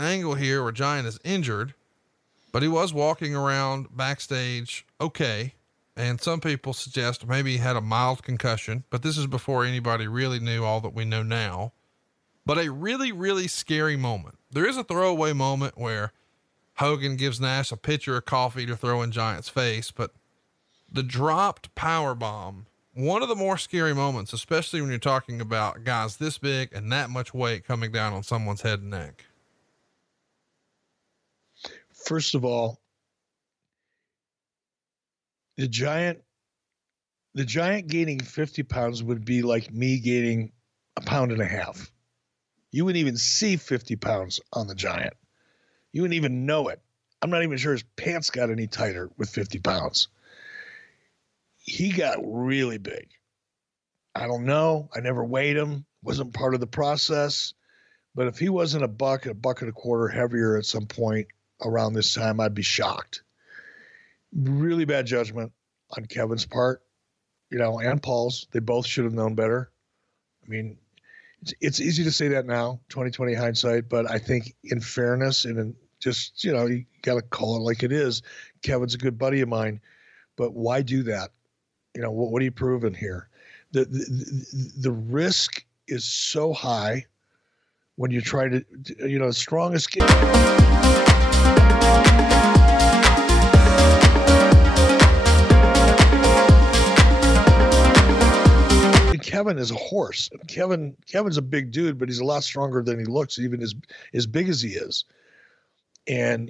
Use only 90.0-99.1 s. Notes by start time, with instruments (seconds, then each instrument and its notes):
Already playing: grand piano G3 A#3 C4 D#4 A#4, supersaw synth A#4 D#5 G5 C6
90.09 analog synth bass C2, synth pluck G3, soft synth lead C5, kick, clap, closed hi-hat, shekere
90.22 cross-stick, high conga, shekere
90.34 analog synth bass C2, grand piano G3 A#3 C4 D#4 A#4, synth pluck A#3, open hi-hat, shekere
90.47 closed hi-hat, shekere
90.58 analog synth bass C2, synth pluck A#3, kick, closed hi-hat, shekere
90.71 high conga, shekere
90.83 analog synth bass C2, synth pluck C4, soft synth lead C5, open hi-hat, low conga, shekere
90.95 synth pluck G3, closed hi-hat, shekere
91.07 analog synth bass C2, kick, clap, closed hi-hat, shekere
91.20 synth pluck C4, shekere
91.32 analog synth bass C2, open hi-hat, shekere
91.45 synth pluck C4, closed hi-hat, low conga, shekere
91.56 analog synth bass A#1, synth pluck G#3, grand piano G#3 A#3 C#4 F4 A#4, supersaw synth A#4 F5 G#5 A#5, soft synth lead F5, kick, cross-stick, closed hi-hat, shekere
91.70 cross-stick, closed hi-hat, low conga, shekere
91.81 analog synth bass A#1, synth pluck A#3, open hi-hat, high conga, shekere
91.94 closed hi-hat, shekere
92.06 analog synth bass A#1, synth pluck A#3, kick, clap, closed hi-hat
92.19 cross-stick, closed hi-hat, high conga, shekere
92.30 analog synth bass A#1, grand piano G#3 A#3 C#4 F4 A#4, synth pluck C#4, clap, open hi-hat, shekere
92.43 synth pluck G#3, closed hi-hat, shekere
92.55 analog synth bass A#1, kick, closed hi-hat, shekere
92.68 synth pluck C#4, closed hi-hat, high conga, shekere
92.79 analog synth bass A#1, open hi-hat, shekere
92.92 synth pluck A#3, closed hi-hat, low conga, shekere
93.04 analog synth bass A#1, synth pluck G#4, clap, closed hi-hat, shekere
93.17 closed hi-hat, high conga, shekere
93.28 analog synth bass A#1, synth pluck F4, open hi-hat, shekere
93.42 closed hi-hat, low conga, shekere
93.53 analog synth bass D#2, synth pluck G3, grand piano G3 A#3 C#4 D#4 A#4, soft synth lead C#5, supersaw synth D#5 G5, kick, cross-stick, closed hi-hat, crash, shekere
93.66 cross-stick, shekere
93.78 analog synth bass D#2, synth pluck A#3, open hi-hat, high conga, shekere
93.91 closed hi-hat, shekere
94.03 analog synth bass D#2, synth pluck A#3, soft synth lead C#5, kick, clap, closed hi-hat, shekere
94.16 cross-stick, high conga, shekere
94.27 analog synth bass D#2, grand piano G3 A#3 C#4 D#4 A#4, synth pluck C#4, open hi-hat, shekere
94.40 synth pluck G3, closed hi-hat, shekere
94.51 analog synth bass D#2, kick, closed hi-hat, shekere
94.65 synth pluck C#4, high conga, shekere
94.76 analog synth bass D#2, soft synth lead C5, open hi-hat, low conga, shekere
94.89 synth pluck C#4, closed hi-hat, shekere
95.01 analog synth bass D#2, synth pluck G3, kick, clap, closed hi-hat, shekere
95.14 shekere
95.25 analog synth bass D#2, synth pluck A#3, open hi-hat, shekere
95.38 closed hi-hat, low conga, shekere
95.50 analog synth bass A#1, grand piano G#3 A#3 C#4 F4 A#4, synth pluck A#3, soft synth lead C5, supersaw synth F5 G#5 A#5, kick, cross-stick, closed hi-hat, shekere
95.63 cross-stick, low conga, shekere
95.75 analog synth bass A#1, synth pluck C#4, open hi-hat, high conga, shekere
95.87 synth pluck G#3, closed hi-hat, shekere
95.99 analog synth bass A#1, kick, clap, closed hi-hat, shekere
96.12 synth pluck C#4, cross-stick, high conga, shekere
96.23 analog synth bass A#1, grand piano G#3 A#3 C#4 F4 A#4, open hi-hat, shekere
96.37 synth pluck C#4, closed hi-hat, shekere
96.49 analog synth bass A#1, synth pluck G#3, kick, closed hi-hat, shekere
96.62 high conga, shekere
96.73 analog synth bass A#1, synth pluck A#3, open hi-hat, shekere
96.86 closed hi-hat, low conga, shekere
96.98 analog synth bass A#1, synth pluck A#3, kick, clap, closed hi-hat, shekere
97.10 high conga, shekere
97.22 analog synth bass A#1, synth pluck C#4, open hi-hat, shekere
97.35 synth pluck G#3, closed hi-hat, low conga, shekere
97.47 analog synth bass C2, grand piano G3 A#3 C4 D#4 A#4, soft synth lead C5, supersaw synth D#5 G5 C6, kick, cross-stick, closed hi-hat, shekere
97.60 synth pluck C4, cross-stick, shekere
97.72 analog synth bass C2, open hi-hat, high conga, shekere
97.84 synth pluck C4, closed hi-hat, shekere
97.96 analog synth bass C2, synth pluck G3, soft synth lead A#4, kick, clap, closed hi-hat, shekere
98.09 cross-stick, high conga, shekere
98.20 analog synth bass C2, grand piano G3 A#3 C4 D#4 A#4, synth pluck A#3, open hi-hat, shekere
98.34 closed hi-hat, shekere
98.45 analog synth bass C2, synth pluck A#3, kick, closed hi-hat, shekere
98.58 high conga, shekere
98.70 analog synth bass C2, synth pluck C4, soft synth lead G4, open hi-hat, low conga, shekere
98.83 synth pluck G3, closed hi-hat, shekere
98.94 analog synth bass C2, kick, clap, closed hi-hat, shekere
99.07 synth pluck C4, shekere